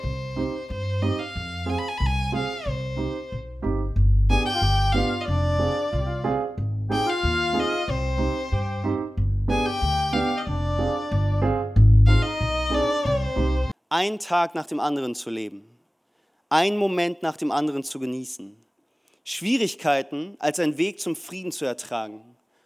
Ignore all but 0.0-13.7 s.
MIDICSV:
0, 0, Header, 1, 5, 480
1, 0, Start_track
1, 0, Key_signature, -3, "minor"
1, 0, Tempo, 653595
1, 30, Time_signature, 2, 2, 24, 8
1, 4830, Tempo, 646552
1, 10130, End_track
2, 0, Start_track
2, 0, Title_t, "Violin"
2, 0, Program_c, 0, 40
2, 0, Note_on_c, 0, 72, 68
2, 515, Note_off_c, 0, 72, 0
2, 522, Note_on_c, 0, 72, 76
2, 752, Note_on_c, 0, 75, 72
2, 763, Note_off_c, 0, 72, 0
2, 879, Note_on_c, 0, 77, 75
2, 890, Note_off_c, 0, 75, 0
2, 1246, Note_on_c, 0, 80, 79
2, 1257, Note_off_c, 0, 77, 0
2, 1313, Note_on_c, 0, 83, 78
2, 1324, Note_off_c, 0, 80, 0
2, 1383, Note_on_c, 0, 80, 78
2, 1394, Note_off_c, 0, 83, 0
2, 1453, Note_on_c, 0, 83, 85
2, 1464, Note_off_c, 0, 80, 0
2, 1516, Note_on_c, 0, 80, 89
2, 1527, Note_off_c, 0, 83, 0
2, 1727, Note_off_c, 0, 80, 0
2, 1737, Note_on_c, 0, 77, 80
2, 1977, Note_on_c, 0, 72, 70
2, 1988, Note_off_c, 0, 77, 0
2, 2446, Note_off_c, 0, 72, 0
2, 3160, Note_on_c, 0, 80, 92
2, 3267, Note_off_c, 0, 80, 0
2, 3272, Note_on_c, 0, 79, 109
2, 3615, Note_on_c, 0, 77, 91
2, 3626, Note_off_c, 0, 79, 0
2, 3826, Note_on_c, 0, 75, 53
2, 3837, Note_off_c, 0, 77, 0
2, 3857, Note_on_c, 0, 74, 85
2, 3868, Note_off_c, 0, 75, 0
2, 4581, Note_off_c, 0, 74, 0
2, 5089, Note_on_c, 0, 79, 96
2, 5217, Note_on_c, 0, 77, 96
2, 5228, Note_off_c, 0, 79, 0
2, 5589, Note_on_c, 0, 75, 95
2, 5600, Note_off_c, 0, 77, 0
2, 5821, Note_on_c, 0, 72, 82
2, 5832, Note_off_c, 0, 75, 0
2, 6528, Note_off_c, 0, 72, 0
2, 7004, Note_on_c, 0, 80, 90
2, 7121, Note_on_c, 0, 79, 101
2, 7132, Note_off_c, 0, 80, 0
2, 7469, Note_on_c, 0, 77, 86
2, 7480, Note_off_c, 0, 79, 0
2, 7652, Note_on_c, 0, 75, 53
2, 7663, Note_off_c, 0, 77, 0
2, 7705, Note_on_c, 0, 74, 71
2, 7716, Note_off_c, 0, 75, 0
2, 8429, Note_off_c, 0, 74, 0
2, 8907, Note_on_c, 0, 77, 90
2, 9022, Note_on_c, 0, 75, 99
2, 9033, Note_off_c, 0, 77, 0
2, 9406, Note_on_c, 0, 74, 104
2, 9418, Note_off_c, 0, 75, 0
2, 9640, Note_on_c, 0, 72, 80
2, 9651, Note_off_c, 0, 74, 0
2, 10130, Note_off_c, 0, 72, 0
2, 10130, End_track
3, 0, Start_track
3, 0, Title_t, "Accordion"
3, 0, Program_c, 1, 21
3, 3163, Note_on_c, 1, 68, 77
3, 3271, Note_off_c, 1, 68, 0
3, 3288, Note_on_c, 1, 67, 81
3, 3334, Note_off_c, 1, 67, 0
3, 3339, Note_on_c, 1, 65, 70
3, 3390, Note_off_c, 1, 65, 0
3, 3392, Note_on_c, 1, 67, 85
3, 3619, Note_off_c, 1, 67, 0
3, 3642, Note_on_c, 1, 65, 78
3, 3860, Note_off_c, 1, 65, 0
3, 3888, Note_on_c, 1, 62, 72
3, 4329, Note_off_c, 1, 62, 0
3, 4349, Note_on_c, 1, 65, 57
3, 4402, Note_off_c, 1, 65, 0
3, 4406, Note_on_c, 1, 67, 55
3, 4453, Note_on_c, 1, 65, 65
3, 4462, Note_off_c, 1, 67, 0
3, 4576, Note_off_c, 1, 65, 0
3, 5068, Note_on_c, 1, 67, 89
3, 5190, Note_on_c, 1, 65, 95
3, 5193, Note_off_c, 1, 67, 0
3, 5762, Note_off_c, 1, 65, 0
3, 5794, Note_on_c, 1, 60, 73
3, 6244, Note_off_c, 1, 60, 0
3, 6273, Note_on_c, 1, 67, 68
3, 6497, Note_off_c, 1, 67, 0
3, 7002, Note_on_c, 1, 68, 83
3, 7114, Note_on_c, 1, 67, 86
3, 7122, Note_off_c, 1, 68, 0
3, 7685, Note_off_c, 1, 67, 0
3, 7731, Note_on_c, 1, 62, 68
3, 8412, Note_off_c, 1, 62, 0
3, 8921, Note_on_c, 1, 65, 90
3, 9040, Note_off_c, 1, 65, 0
3, 9041, Note_on_c, 1, 63, 80
3, 9371, Note_off_c, 1, 63, 0
3, 9398, Note_on_c, 1, 62, 86
3, 9632, Note_on_c, 1, 60, 72
3, 9641, Note_off_c, 1, 62, 0
3, 10130, Note_off_c, 1, 60, 0
3, 10130, End_track
4, 0, Start_track
4, 0, Title_t, "Upright piano"
4, 0, Program_c, 2, 0
4, 266, Note_on_c, 2, 60, 64
4, 267, Note_on_c, 2, 63, 59
4, 273, Note_on_c, 2, 67, 64
4, 389, Note_off_c, 2, 60, 0
4, 390, Note_off_c, 2, 63, 0
4, 392, Note_off_c, 2, 67, 0
4, 750, Note_on_c, 2, 60, 67
4, 750, Note_on_c, 2, 63, 57
4, 754, Note_on_c, 2, 67, 74
4, 872, Note_off_c, 2, 60, 0
4, 872, Note_off_c, 2, 63, 0
4, 874, Note_off_c, 2, 67, 0
4, 1218, Note_on_c, 2, 60, 67
4, 1221, Note_on_c, 2, 68, 70
4, 1223, Note_on_c, 2, 65, 55
4, 1346, Note_off_c, 2, 60, 0
4, 1348, Note_off_c, 2, 68, 0
4, 1349, Note_off_c, 2, 65, 0
4, 1705, Note_on_c, 2, 60, 66
4, 1705, Note_on_c, 2, 65, 59
4, 1712, Note_on_c, 2, 68, 68
4, 1830, Note_off_c, 2, 60, 0
4, 1830, Note_off_c, 2, 65, 0
4, 1834, Note_off_c, 2, 68, 0
4, 2176, Note_on_c, 2, 60, 51
4, 2182, Note_on_c, 2, 63, 61
4, 2187, Note_on_c, 2, 67, 65
4, 2306, Note_off_c, 2, 60, 0
4, 2309, Note_off_c, 2, 63, 0
4, 2311, Note_off_c, 2, 67, 0
4, 2660, Note_on_c, 2, 60, 64
4, 2664, Note_on_c, 2, 67, 81
4, 2665, Note_on_c, 2, 63, 65
4, 2788, Note_off_c, 2, 60, 0
4, 2790, Note_off_c, 2, 63, 0
4, 2790, Note_off_c, 2, 67, 0
4, 3156, Note_on_c, 2, 59, 55
4, 3158, Note_on_c, 2, 62, 58
4, 3160, Note_on_c, 2, 67, 65
4, 3275, Note_off_c, 2, 59, 0
4, 3276, Note_off_c, 2, 62, 0
4, 3277, Note_off_c, 2, 67, 0
4, 3629, Note_on_c, 2, 59, 65
4, 3631, Note_on_c, 2, 62, 56
4, 3632, Note_on_c, 2, 67, 80
4, 3750, Note_off_c, 2, 59, 0
4, 3751, Note_off_c, 2, 62, 0
4, 3752, Note_off_c, 2, 67, 0
4, 4100, Note_on_c, 2, 60, 64
4, 4107, Note_on_c, 2, 65, 50
4, 4108, Note_on_c, 2, 68, 66
4, 4225, Note_off_c, 2, 60, 0
4, 4229, Note_off_c, 2, 65, 0
4, 4229, Note_off_c, 2, 68, 0
4, 4582, Note_on_c, 2, 60, 77
4, 4582, Note_on_c, 2, 65, 75
4, 4585, Note_on_c, 2, 68, 93
4, 4705, Note_off_c, 2, 60, 0
4, 4705, Note_off_c, 2, 65, 0
4, 4706, Note_off_c, 2, 68, 0
4, 5065, Note_on_c, 2, 60, 56
4, 5069, Note_on_c, 2, 63, 57
4, 5072, Note_on_c, 2, 68, 74
4, 5187, Note_off_c, 2, 60, 0
4, 5189, Note_off_c, 2, 63, 0
4, 5191, Note_off_c, 2, 68, 0
4, 5538, Note_on_c, 2, 60, 70
4, 5538, Note_on_c, 2, 63, 55
4, 5548, Note_on_c, 2, 68, 80
4, 5665, Note_off_c, 2, 60, 0
4, 5665, Note_off_c, 2, 63, 0
4, 5670, Note_off_c, 2, 68, 0
4, 6014, Note_on_c, 2, 60, 63
4, 6021, Note_on_c, 2, 63, 62
4, 6025, Note_on_c, 2, 67, 59
4, 6144, Note_off_c, 2, 60, 0
4, 6147, Note_off_c, 2, 63, 0
4, 6149, Note_off_c, 2, 67, 0
4, 6508, Note_on_c, 2, 60, 78
4, 6514, Note_on_c, 2, 67, 86
4, 6516, Note_on_c, 2, 63, 78
4, 6631, Note_off_c, 2, 60, 0
4, 6634, Note_off_c, 2, 67, 0
4, 6635, Note_off_c, 2, 63, 0
4, 6985, Note_on_c, 2, 59, 67
4, 6985, Note_on_c, 2, 67, 67
4, 6986, Note_on_c, 2, 62, 64
4, 7110, Note_off_c, 2, 59, 0
4, 7110, Note_off_c, 2, 62, 0
4, 7110, Note_off_c, 2, 67, 0
4, 7466, Note_on_c, 2, 59, 69
4, 7473, Note_on_c, 2, 62, 64
4, 7477, Note_on_c, 2, 67, 72
4, 7590, Note_off_c, 2, 59, 0
4, 7594, Note_off_c, 2, 62, 0
4, 7596, Note_off_c, 2, 67, 0
4, 7953, Note_on_c, 2, 60, 61
4, 7954, Note_on_c, 2, 65, 57
4, 7957, Note_on_c, 2, 68, 66
4, 8074, Note_off_c, 2, 60, 0
4, 8074, Note_off_c, 2, 65, 0
4, 8076, Note_off_c, 2, 68, 0
4, 8422, Note_on_c, 2, 60, 90
4, 8427, Note_on_c, 2, 65, 70
4, 8427, Note_on_c, 2, 68, 95
4, 8548, Note_off_c, 2, 60, 0
4, 8550, Note_off_c, 2, 65, 0
4, 8550, Note_off_c, 2, 68, 0
4, 8910, Note_on_c, 2, 60, 57
4, 8915, Note_on_c, 2, 63, 60
4, 8918, Note_on_c, 2, 68, 60
4, 9031, Note_off_c, 2, 60, 0
4, 9034, Note_off_c, 2, 63, 0
4, 9035, Note_off_c, 2, 68, 0
4, 9374, Note_on_c, 2, 60, 67
4, 9380, Note_on_c, 2, 63, 63
4, 9385, Note_on_c, 2, 68, 76
4, 9502, Note_off_c, 2, 60, 0
4, 9505, Note_off_c, 2, 63, 0
4, 9508, Note_off_c, 2, 68, 0
4, 9865, Note_on_c, 2, 60, 56
4, 9865, Note_on_c, 2, 63, 62
4, 9869, Note_on_c, 2, 67, 74
4, 9987, Note_off_c, 2, 60, 0
4, 9987, Note_off_c, 2, 63, 0
4, 9989, Note_off_c, 2, 67, 0
4, 10130, End_track
5, 0, Start_track
5, 0, Title_t, "Upright bass"
5, 0, Program_c, 3, 32
5, 25, Note_on_c, 3, 36, 89
5, 316, Note_off_c, 3, 36, 0
5, 515, Note_on_c, 3, 43, 99
5, 803, Note_off_c, 3, 43, 0
5, 996, Note_on_c, 3, 41, 85
5, 1284, Note_off_c, 3, 41, 0
5, 1470, Note_on_c, 3, 36, 92
5, 1760, Note_off_c, 3, 36, 0
5, 1953, Note_on_c, 3, 36, 86
5, 2242, Note_off_c, 3, 36, 0
5, 2440, Note_on_c, 3, 35, 77
5, 2654, Note_off_c, 3, 35, 0
5, 2673, Note_on_c, 3, 31, 69
5, 2890, Note_off_c, 3, 31, 0
5, 2908, Note_on_c, 3, 31, 90
5, 3197, Note_off_c, 3, 31, 0
5, 3391, Note_on_c, 3, 31, 87
5, 3679, Note_off_c, 3, 31, 0
5, 3876, Note_on_c, 3, 29, 93
5, 4162, Note_off_c, 3, 29, 0
5, 4353, Note_on_c, 3, 36, 88
5, 4639, Note_off_c, 3, 36, 0
5, 4830, Note_on_c, 3, 32, 84
5, 5118, Note_off_c, 3, 32, 0
5, 5318, Note_on_c, 3, 39, 96
5, 5604, Note_off_c, 3, 39, 0
5, 5796, Note_on_c, 3, 36, 92
5, 6084, Note_off_c, 3, 36, 0
5, 6272, Note_on_c, 3, 43, 86
5, 6561, Note_off_c, 3, 43, 0
5, 6758, Note_on_c, 3, 31, 90
5, 7045, Note_off_c, 3, 31, 0
5, 7234, Note_on_c, 3, 38, 92
5, 7523, Note_off_c, 3, 38, 0
5, 7719, Note_on_c, 3, 29, 86
5, 8006, Note_off_c, 3, 29, 0
5, 8199, Note_on_c, 3, 31, 98
5, 8485, Note_off_c, 3, 31, 0
5, 8679, Note_on_c, 3, 32, 106
5, 8964, Note_off_c, 3, 32, 0
5, 9158, Note_on_c, 3, 35, 94
5, 9443, Note_off_c, 3, 35, 0
5, 9637, Note_on_c, 3, 36, 99
5, 9779, Note_off_c, 3, 36, 0
5, 9872, Note_on_c, 3, 36, 80
5, 10086, Note_off_c, 3, 36, 0
5, 10130, End_track
0, 0, End_of_file